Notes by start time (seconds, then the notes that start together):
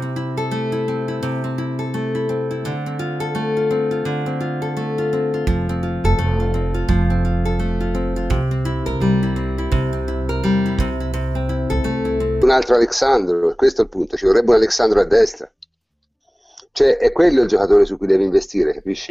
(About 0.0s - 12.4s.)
Already playing: C3 E4
0.02 C4
0.16 E4
0.37 A4
0.51 A3
0.72 E4
0.88 C4
1.08 E4
1.23 C3
1.44 C4
1.58 E4
1.79 A4
1.94 A3
2.15 E4
2.29 C4
2.51 E4
2.65 D3
2.86 C4
2.99 F4
3.20 A4
3.35 A3
3.57 F4
3.71 C4
3.91 F4
4.05 D3
4.26 C4
4.41 F4
4.62 A4
4.77 A3
4.98 F4
5.13 C4
5.34 F4
5.47 F1 F3, kick
5.69 C4
5.83 F4
6.04 F1 A4
6.18 F1 A3
6.40 F4
6.54 C4
6.74 F4
6.88 F1 F3, kick
7.10 C4
7.25 F4
7.45 A4
7.59 A3
7.81 F4
7.95 C4
8.16 F4
8.30 C2 C3, kick
8.51 C4
8.65 E4
8.86 C2 A#4
9.00 C2 G3
9.23 E4
9.36 C4
9.58 E4
9.72 C2 C3, kick
9.93 C4
10.08 E4
10.29 A#4
10.43 E2 G3
10.66 E4
10.78 C2 C3, kick
11.00 E4
11.14 C3
11.35 C4
11.49 E4
11.70 C2 A4
11.84 C2 A3
12.05 E4
12.20 C4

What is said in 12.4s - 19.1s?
un altro Alexandro, questo è il punto, ci vorrebbe un Alexandro a destra. Cioè, è quello il giocatore su cui devi investire, capisci?